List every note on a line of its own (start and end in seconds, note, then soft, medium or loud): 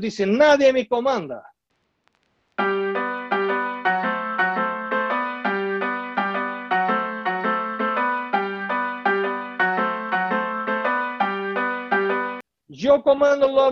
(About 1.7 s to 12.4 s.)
2.58 2.88 G3 medium
2.58 2.89 G4 medium
2.58 2.89 G5 medium
2.95 3.24 B3 medium
2.95 3.24 B4 medium
2.95 3.25 D5 medium
3.31 3.46 G3 medium
3.31 3.46 G4 medium
3.31 3.46 G5 medium
3.49 3.78 B3 medium
3.49 3.78 B4 medium
3.49 3.79 D5 medium
3.85 4.00 F#3 medium
3.85 4.00 F#4 medium
3.85 4.00 F#5 medium
4.03 4.32 A3 medium
4.03 4.32 A4 medium
4.03 4.32 C5 medium
4.38 4.53 F#3 medium
4.38 4.53 F#4 medium
4.38 4.53 F#5 medium
4.56 4.85 A3 medium
4.56 4.86 A4 medium
4.56 4.86 C5 medium
4.91 5.06 A3 medium
4.91 5.06 A4 medium
4.91 5.07 C5 medium
5.10 5.39 B3 medium
5.10 5.39 B4 medium
5.10 5.40 D5 medium
5.45 5.74 G3 medium
5.45 5.75 G4 medium
5.45 5.75 G5 medium
5.81 6.11 B3 medium
5.81 6.11 B4 medium
5.81 6.11 D5 medium
6.17 6.32 G3 medium
6.17 6.32 G4 medium
6.17 6.32 G5 medium
6.34 6.64 B3 medium
6.34 6.64 B4 medium
6.34 6.65 D5 medium
6.71 6.86 F#3 medium
6.71 6.86 F#4 medium
6.71 6.86 F#5 medium
6.88 7.18 A3 medium
6.88 7.18 A4 medium
6.88 7.18 C5 medium
7.25 7.40 F#3 medium
7.25 7.40 F#4 medium
7.25 7.40 F#5 medium
7.44 7.73 A3 medium
7.44 7.73 A4 medium
7.44 7.73 C5 medium
7.79 7.94 A3 medium
7.79 7.94 A4 medium
7.79 7.94 C5 medium
7.96 8.26 B3 medium
7.96 8.26 B4 medium
7.96 8.26 D5 medium
8.33 8.62 G3 medium
8.33 8.62 G4 medium
8.33 8.63 G5 medium
8.69 8.98 B3 medium
8.69 8.98 B4 medium
8.69 8.99 D5 medium
9.05 9.20 G3 medium
9.05 9.20 G4 medium
9.05 9.20 G5 medium
9.23 9.52 B3 medium
9.23 9.53 B4 medium
9.23 9.53 D5 medium
9.59 9.74 F#3 medium
9.59 9.74 F#4 medium
9.59 9.74 F#5 medium
9.77 10.06 A3 medium
9.77 10.06 A4 medium
9.77 10.07 C5 medium
10.12 10.27 F#3 medium
10.12 10.27 F#4 medium
10.12 10.27 F#5 medium
10.30 10.60 A3 medium
10.30 10.60 A4 medium
10.30 10.60 C5 medium
10.67 10.81 A3 medium
10.67 10.82 A4 medium
10.67 10.82 C5 medium
10.84 11.14 B3 medium
10.84 11.14 B4 medium
10.84 11.14 D5 medium
11.20 11.49 G3 medium
11.20 11.50 G4 medium
11.20 11.50 G5 medium
11.56 11.85 B3 medium
11.56 11.85 B4 medium
11.56 11.85 D5 medium
11.91 12.06 G3 medium
11.91 12.06 G4 medium
11.91 12.07 G5 medium
12.09 12.39 B3 medium
12.09 12.39 B4 medium
12.09 12.39 D5 medium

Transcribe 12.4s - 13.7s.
Yo comando